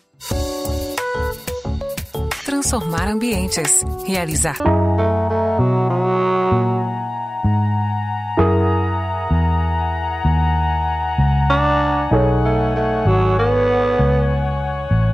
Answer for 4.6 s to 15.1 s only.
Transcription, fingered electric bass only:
4.66 F#2
5.59 B2
6.52 A#2
7.44 G#2
8.39 F#2
9.31 E2
10.25 D#2
11.18 C#2
12.11 B1
13.05 G#1
13.99 C#2
14.91 A1

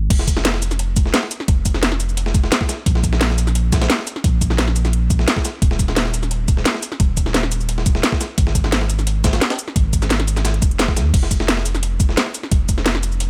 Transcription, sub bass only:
0.10 F1
1.48 F1
2.86 A#1
4.24 A#1
5.62 D#1
7.00 D#1
8.38 G#1
9.76 G#1
10.62 F1
10.97 D#2
11.14 F1
12.52 F1

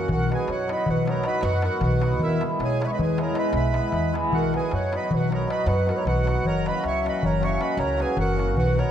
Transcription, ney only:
0.12 A#4
0.32 B4
0.50 C#5
0.73 D#5
0.90 B4
1.10 C#5
1.27 D#5
1.43 B4
1.64 A#4
1.85 B4
2.23 A#4
2.63 C#5
2.85 E5
2.93 D#5
3.02 B4
3.21 C#5
3.39 D#5
3.57 E5
4.35 A#4
4.56 B4
4.74 C#5
4.97 D#5
5.14 B4
5.33 C#5
5.52 D#5
5.68 B4
5.90 A#4
5.97 C#5
6.08 B4
6.47 C#5
6.67 D#5
6.86 E5
7.08 D#5
7.25 C#5
7.45 E5
7.63 D#5
7.79 C#5
8.02 B4
8.19 A#4
8.57 B4
8.79 C#5

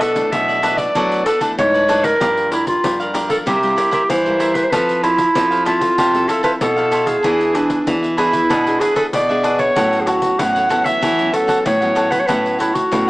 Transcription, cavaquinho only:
0.00 D4 A4 B4 D5
0.48 A4 B4 D5
0.62 D4 A4 B4 D5
0.77 A4 B4 D5
0.95 D4 A4 B4 D5
1.26 D4 A4 B4 D5
1.41 D4 A4 B4 D5
1.74 A4 B4 D5
1.88 D4 A4 B4 D5
2.04 A4 B4 D5
2.20 G4 A#4 D5 F5
2.51 G4 A#4 D5 F5
3.00 A#4 D5 F5
3.14 G4 A#4 D5 F5
3.29 A#4 D5 F5
3.46 E4 A#4 C5 E5
3.76 E4 A#4 C5 E5
3.91 E4 A#4 C5 E5
4.24 A#4 C5 E5
4.39 E4 A#4 C5 E5
4.54 A#4 C5 E5
4.72 A4 F5
5.03 A4 C5
5.51 A4 C5 F5
5.65 E4 A4 C5 F5
5.81 A4 C5 F5
5.98 A4 C5 F5
6.28 E4 A4 C5 F5
6.43 E4 A4 C5 F5
6.76 A4 C5 F5
6.91 E4 A4 C5 F5
7.06 A4 C5 F5
7.23 D4 G#4 B4 E5
7.54 D4 G#4 B4 E5
8.02 G#4 B4 E5
8.17 D4 G#4 B4 E5
8.32 G#4 B4 E5
8.49 D4 G#4 B4 E5
8.80 D4 G#4 B4 E5
8.96 D4 G#4 B4 E5
9.29 G#4 B4 E5
9.43 D4 G#4 B4 E5
9.59 G#4 B4 E5
9.76 F#4 A4 C#5 F#5
10.06 F#4 A4 C#5 F#5
10.55 A4 C#5 F#5
10.69 F#4 A4 C#5 F#5
10.84 A4 C#5 F#5
11.01 F#4 A4 C#5 F#5
11.32 F#4 A4 C#5 F#5
11.47 F#4 A4 C#5 F#5
11.81 A4 C#5 F#5
11.95 F#4 A4 C#5 F#5
12.11 A4 C#5 F#5
12.28 F#4 A4 C#5 F#5
12.58 F#4 A4 C#5 F#5

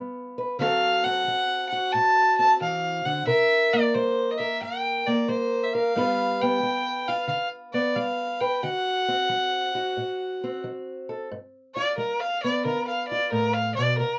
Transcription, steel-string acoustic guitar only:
Already playing: G3 B3 F4
0.38 B4
0.59 D3 F#3 C4 F#4 A4
1.06 C4
1.28 F#3
1.72 F#4
1.94 A2
2.39 C4
2.61 E3
3.05 D3
3.27 C3 A#4
3.73 A#3
3.95 G3
4.40 A#4
4.61 G2
5.07 A#3
5.29 G3
5.75 A#4
5.96 G2 G3 B3 F4 B4
6.43 B3
6.63 G3
7.09 F4
7.28 D3
7.74 B3
7.96 G3
8.41 B4
8.63 D3 F#4
9.08 C4
9.29 F#3
9.75 F#4
9.97 A2
10.44 C4
10.64 F#3
11.09 A4
11.31 G2
11.76 F4
11.98 G3
12.44 B3
12.65 D3 F4
13.12 F4
13.32 A2
13.78 B2
14.00 C3

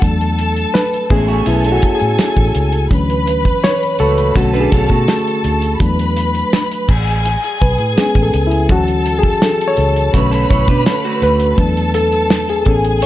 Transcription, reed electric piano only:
0.01 F#3 A3 D4
0.74 B4
1.10 A3 B3 C#4 G#4
1.47 E4
1.72 F#4
1.95 G#4
2.91 E3 F#3 C#4
3.64 C#5
4.00 A4
4.35 D3 A3 C#4 F#4
4.60 G#4
4.85 A4
5.80 F#3 A3 D4
7.62 B4
7.97 G#3 B3 C#4 G#4
8.22 A4
8.47 E4
8.69 E3 F#3 C#4 F#4
9.19 G#4
9.44 A4
9.68 C#5
10.13 D3 A3 C#4
11.23 B4
11.57 F#3 A3 D4
11.95 A4
12.50 G#4
12.66 B3 C#4 G#4 A4
13.03 C#5

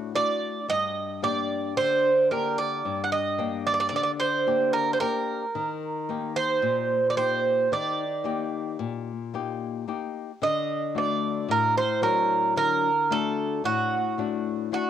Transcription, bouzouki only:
Already playing: F#4
0.15 D5
0.69 D#5
1.24 D5
1.77 C5
2.31 A#4
2.58 D5
3.04 F#5
3.12 D#5
3.67 D5
3.74 D5
3.80 D5
3.89 D5
3.96 D5
4.03 D5
4.20 C5
4.73 A#4
4.93 C5
5.00 A#4
6.36 C5
7.10 D5
7.17 C5
7.73 D5
10.43 D#5
10.98 D5
11.51 A#4
11.77 C5
12.03 A#4
12.57 A#4
13.12 A4
13.65 F#4
14.74 F#4

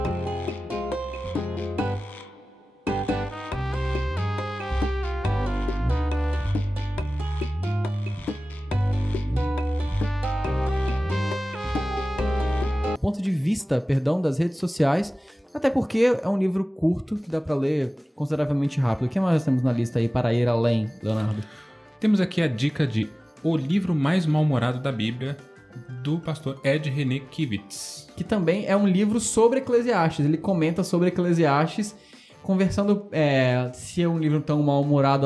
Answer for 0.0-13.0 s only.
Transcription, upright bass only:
0.05 F2
0.70 C2
1.24 F2
1.79 G1
2.87 G1
3.09 G1
3.52 C2
4.16 G2
4.70 C2
5.24 G1
5.89 D2
6.44 G1
6.98 D2
7.63 G#2
8.17 D2
8.71 G1
9.37 D2
9.91 G1
10.45 C2
11.10 G2
11.64 C2
12.18 C2
12.83 D#2

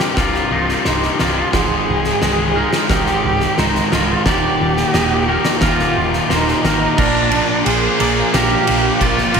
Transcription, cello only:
Already playing: G4
0.18 F4
0.86 D#4
1.21 F4
1.54 G#4
2.92 G4
3.58 D#4
3.92 F4
4.29 G4
5.63 F4
6.32 D#4
6.64 D#4
6.98 D4
7.65 G#4
8.33 G4
9.02 F4

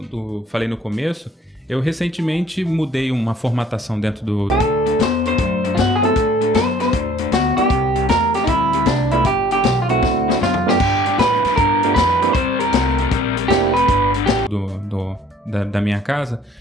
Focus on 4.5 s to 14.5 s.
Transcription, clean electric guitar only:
4.51 A4
5.03 C5
5.28 C5
5.75 F4
5.80 F#4
5.96 G#4
6.05 A4
6.55 C5
6.81 C5
7.34 F#4
7.57 G4
8.10 A#4
8.35 G4
8.44 D#4
8.48 E4
8.87 D4
9.12 E4
9.27 G4
9.52 G4
9.82 F4
9.90 F#4
10.43 F4
10.69 G4
11.19 B4
11.56 A#4
11.94 B4
12.33 C5
12.59 A#4
13.48 G4
13.74 B4
14.26 G4

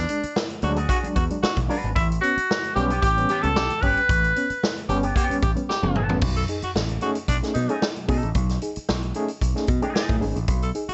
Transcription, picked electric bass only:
0.24 muted picked electric bass stroke
0.63 D2
1.04 muted picked electric bass stroke
1.16 E2
1.43 muted picked electric bass stroke
1.57 B1
1.84 G#1
1.96 A1
2.37 muted picked electric bass stroke
2.76 B1
3.03 A1
3.44 C#2
3.57 B1
3.83 G1
4.09 A1
4.50 muted picked electric bass stroke
4.89 G1
5.30 muted picked electric bass stroke
5.43 A1
5.83 F#1
5.96 G1
6.10 A1
6.22 B1
6.63 muted picked electric bass stroke
6.76 A1
7.29 B1
7.56 B2
8.09 B2
8.24 A1
8.35 B1
8.77 muted picked electric bass stroke
8.90 B1
9.42 B1
9.68 B2
10.09 A2
10.21 G#1
10.36 A1
10.48 B1
10.89 muted picked electric bass stroke

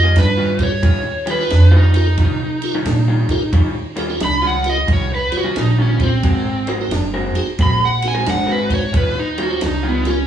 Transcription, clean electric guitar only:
0.03 D#3 G3 C#4 F4
0.37 D#3 G3 C#4 F4
0.83 D#3 G3 C#4 F4
1.04 muted clean electric guitar stroke
1.26 D#3 G3 C#4 F4
1.71 D#3 G3 C#4 F4
2.18 D#3 G3 C#4 F4
2.40 muted clean electric guitar stroke
2.75 D#3 G3 C#4 F4
3.08 D#3 G3 C#4 F4
3.53 D#3 G3 C#4 F4
3.75 muted clean electric guitar stroke
3.96 D#3 G3 C#4 F4
4.42 D#3 G3 C#4 F4
4.87 D#3 G3 C#4 F4
5.10 muted clean electric guitar stroke
5.44 D#3 G3 C#4 F4
5.79 D#3 G3 C#4 F4
6.24 G#3 C4 F#4 A#4
6.46 muted clean electric guitar stroke
6.68 G#3 C4 F#4 A#4
7.14 G#3 C4 F#4 A#4
7.59 G#3 C4 F#4 A#4
7.80 muted clean electric guitar stroke
8.14 G#3 C4 F#4 A#4
8.47 G#3 C4 F#4 A#4
8.93 D#3 G3 C#4 F4
9.15 muted clean electric guitar stroke
9.38 D#3 G3 C#4 F4
9.83 D#3 G3 C#4 F4

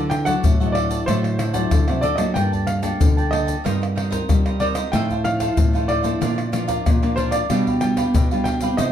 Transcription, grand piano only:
Already playing: D5
0.10 G5
0.25 F#5
0.66 D#5
0.72 D5
1.06 C5
2.01 D5
2.16 D#5
2.34 G5
2.67 F5
3.31 D#5
4.60 D5
4.75 D#5
4.92 G5
5.24 F5
5.88 D5
7.16 C5
7.31 D5
7.81 G5
8.44 G5
8.77 D#5

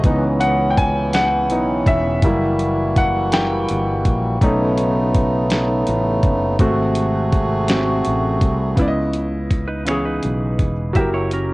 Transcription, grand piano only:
Already playing: D#5
0.05 E3 B3 D#4
0.40 F#5
0.70 G5
0.78 G#5
1.14 F#5
1.51 E3 B3 D#4
1.88 E5
2.24 G3 A#3 E4
2.98 F#5
3.33 G3 A#3 E4 G5
4.42 A3 C#4 D#4
6.60 A3 C4 F#4
7.69 A3 C4 F#4
8.76 C#3 B3 E4
8.81 D5
8.88 D#5
9.85 C#3 E3 B3
9.90 G#4
10.93 F#3 E4 G4
10.99 A#4

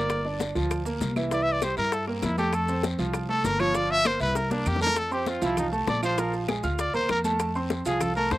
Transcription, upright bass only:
Already playing: G1
0.55 D2
1.01 C2
1.77 G2
2.23 F2
2.99 C2
3.44 G1
4.20 C2
4.66 F2
5.42 C2
5.87 A#1
6.63 D2
6.94 D#2
7.09 F2
7.86 C2
8.31 F2

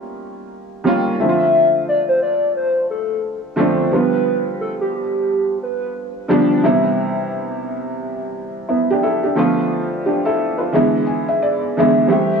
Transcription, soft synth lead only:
1.20 E5
1.89 D5
2.09 C5
2.22 D5
2.56 C5
2.90 A4
3.93 B4
4.61 A4
4.81 G4
4.95 G4
5.63 B4
12.11 E5

